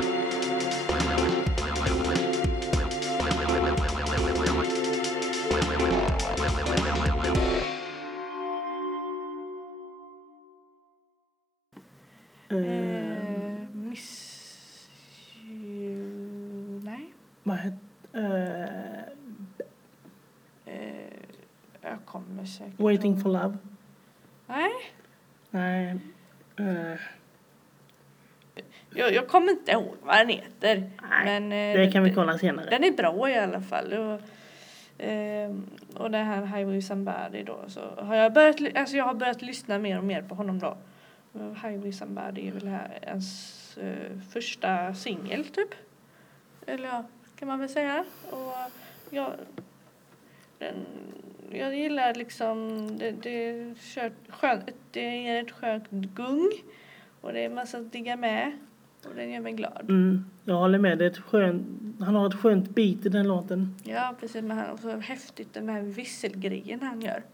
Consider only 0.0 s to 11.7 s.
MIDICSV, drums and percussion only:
0, 0, Header, 1, 2, 480
1, 0, Start_track
1, 0, Key_signature, -1, "minor"
1, 0, Tempo, 576923
1, 354, Time_signature, 4, 2, 24, 8
1, 9754, End_track
2, 0, Start_track
2, 0, Title_t, "Drums"
2, 19, Note_on_c, 9, 42, 50
2, 103, Note_off_c, 9, 42, 0
2, 260, Note_on_c, 9, 42, 38
2, 343, Note_off_c, 9, 42, 0
2, 352, Note_on_c, 9, 42, 75
2, 435, Note_off_c, 9, 42, 0
2, 502, Note_on_c, 9, 42, 51
2, 585, Note_off_c, 9, 42, 0
2, 593, Note_on_c, 9, 46, 70
2, 676, Note_off_c, 9, 46, 0
2, 741, Note_on_c, 9, 37, 38
2, 741, Note_on_c, 9, 42, 34
2, 824, Note_off_c, 9, 37, 0
2, 824, Note_off_c, 9, 42, 0
2, 833, Note_on_c, 9, 38, 123
2, 833, Note_on_c, 9, 42, 79
2, 916, Note_off_c, 9, 38, 0
2, 916, Note_off_c, 9, 42, 0
2, 981, Note_on_c, 9, 42, 53
2, 1065, Note_off_c, 9, 42, 0
2, 1073, Note_on_c, 9, 38, 60
2, 1156, Note_off_c, 9, 38, 0
2, 1220, Note_on_c, 9, 36, 103
2, 1303, Note_off_c, 9, 36, 0
2, 1313, Note_on_c, 9, 42, 79
2, 1396, Note_off_c, 9, 42, 0
2, 1461, Note_on_c, 9, 42, 49
2, 1544, Note_off_c, 9, 42, 0
2, 1552, Note_on_c, 9, 36, 62
2, 1553, Note_on_c, 9, 46, 71
2, 1635, Note_off_c, 9, 36, 0
2, 1637, Note_off_c, 9, 46, 0
2, 1701, Note_on_c, 9, 42, 34
2, 1785, Note_off_c, 9, 42, 0
2, 1793, Note_on_c, 9, 38, 117
2, 1793, Note_on_c, 9, 42, 75
2, 1876, Note_off_c, 9, 38, 0
2, 1876, Note_off_c, 9, 42, 0
2, 1941, Note_on_c, 9, 42, 49
2, 2024, Note_off_c, 9, 42, 0
2, 2033, Note_on_c, 9, 36, 103
2, 2116, Note_off_c, 9, 36, 0
2, 2180, Note_on_c, 9, 42, 36
2, 2264, Note_off_c, 9, 42, 0
2, 2273, Note_on_c, 9, 36, 119
2, 2274, Note_on_c, 9, 42, 80
2, 2356, Note_off_c, 9, 36, 0
2, 2357, Note_off_c, 9, 42, 0
2, 2422, Note_on_c, 9, 42, 53
2, 2505, Note_off_c, 9, 42, 0
2, 2514, Note_on_c, 9, 46, 66
2, 2597, Note_off_c, 9, 46, 0
2, 2662, Note_on_c, 9, 37, 41
2, 2662, Note_on_c, 9, 42, 36
2, 2746, Note_off_c, 9, 37, 0
2, 2746, Note_off_c, 9, 42, 0
2, 2754, Note_on_c, 9, 38, 123
2, 2754, Note_on_c, 9, 42, 84
2, 2838, Note_off_c, 9, 38, 0
2, 2838, Note_off_c, 9, 42, 0
2, 2902, Note_on_c, 9, 42, 53
2, 2985, Note_off_c, 9, 42, 0
2, 3141, Note_on_c, 9, 36, 105
2, 3142, Note_on_c, 9, 42, 36
2, 3224, Note_off_c, 9, 36, 0
2, 3225, Note_off_c, 9, 42, 0
2, 3233, Note_on_c, 9, 42, 75
2, 3316, Note_off_c, 9, 42, 0
2, 3381, Note_on_c, 9, 42, 54
2, 3465, Note_off_c, 9, 42, 0
2, 3473, Note_on_c, 9, 36, 59
2, 3473, Note_on_c, 9, 46, 67
2, 3556, Note_off_c, 9, 36, 0
2, 3556, Note_off_c, 9, 46, 0
2, 3622, Note_on_c, 9, 42, 35
2, 3705, Note_off_c, 9, 42, 0
2, 3714, Note_on_c, 9, 38, 115
2, 3714, Note_on_c, 9, 42, 77
2, 3798, Note_off_c, 9, 38, 0
2, 3798, Note_off_c, 9, 42, 0
2, 3863, Note_on_c, 9, 42, 23
2, 3910, Note_off_c, 9, 42, 0
2, 3910, Note_on_c, 9, 42, 29
2, 3955, Note_off_c, 9, 42, 0
2, 3955, Note_on_c, 9, 42, 38
2, 4029, Note_off_c, 9, 42, 0
2, 4029, Note_on_c, 9, 42, 43
2, 4104, Note_off_c, 9, 42, 0
2, 4104, Note_on_c, 9, 42, 37
2, 4187, Note_off_c, 9, 42, 0
2, 4195, Note_on_c, 9, 42, 81
2, 4278, Note_off_c, 9, 42, 0
2, 4344, Note_on_c, 9, 42, 52
2, 4427, Note_off_c, 9, 42, 0
2, 4435, Note_on_c, 9, 46, 67
2, 4518, Note_off_c, 9, 46, 0
2, 4584, Note_on_c, 9, 42, 39
2, 4667, Note_off_c, 9, 42, 0
2, 4675, Note_on_c, 9, 38, 122
2, 4675, Note_on_c, 9, 42, 85
2, 4758, Note_off_c, 9, 38, 0
2, 4758, Note_off_c, 9, 42, 0
2, 4823, Note_on_c, 9, 42, 52
2, 4906, Note_off_c, 9, 42, 0
2, 4915, Note_on_c, 9, 38, 62
2, 4998, Note_off_c, 9, 38, 0
2, 5062, Note_on_c, 9, 36, 100
2, 5145, Note_off_c, 9, 36, 0
2, 5154, Note_on_c, 9, 42, 86
2, 5238, Note_off_c, 9, 42, 0
2, 5302, Note_on_c, 9, 42, 54
2, 5386, Note_off_c, 9, 42, 0
2, 5394, Note_on_c, 9, 36, 62
2, 5394, Note_on_c, 9, 46, 66
2, 5477, Note_off_c, 9, 36, 0
2, 5478, Note_off_c, 9, 46, 0
2, 5543, Note_on_c, 9, 42, 39
2, 5626, Note_off_c, 9, 42, 0
2, 5635, Note_on_c, 9, 38, 121
2, 5635, Note_on_c, 9, 42, 82
2, 5718, Note_off_c, 9, 38, 0
2, 5718, Note_off_c, 9, 42, 0
2, 5785, Note_on_c, 9, 42, 52
2, 5868, Note_off_c, 9, 42, 0
2, 5875, Note_on_c, 9, 36, 102
2, 5958, Note_off_c, 9, 36, 0
2, 6025, Note_on_c, 9, 42, 38
2, 6108, Note_off_c, 9, 42, 0
2, 6115, Note_on_c, 9, 36, 115
2, 6115, Note_on_c, 9, 49, 91
2, 6198, Note_off_c, 9, 36, 0
2, 6198, Note_off_c, 9, 49, 0
2, 9754, End_track
0, 0, End_of_file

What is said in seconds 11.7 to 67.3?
Eh, Eh, miss you... Nej. vad hette... Eh, Eh, jag kommer säkert... waiting for love. Nej. Nej. Eh, Jag, jag kommer inte ihåg vad den heter. Nej, men, eh, det kan vi kolla senare. Den är bra i alla fall. Och, ehm, och det här Highway Somebody då. Så har jag, börjat, alltså jag har börjat lyssna mer och mer på honom då. Highway Somebody är väl här ens eh, första singel typ. Eller ja, kan man väl säga. Och jag, den, jag gillar liksom, det, det, kört, skön, det ger ett skönt gung. Och det är massa att digga med. Och den gör mig glad. Mm, jag håller med. Det är ett skönt, han har ett skönt beat i den låten. Ja, precis. Men han, och så häftigt den här visselgrejen han gör.